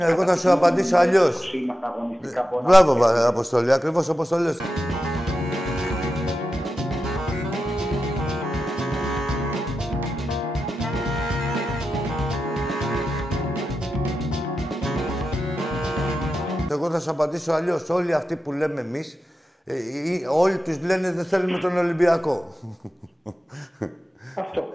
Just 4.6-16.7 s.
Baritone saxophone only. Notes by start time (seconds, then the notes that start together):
4.68 C#3
4.93 D#3
5.04 C#3
5.18 A#2
5.31 F#2
7.04 C#3
7.17 D#3
7.31 F#3
7.44 G#3
8.19 D#3
8.43 C#3
8.80 C#3
10.84 A#3
11.83 G#3
12.08 D#3
12.32 C#3
14.85 C#3
14.97 D#3
15.10 C#3
15.22 D#3
15.33 F#3
15.57 D#3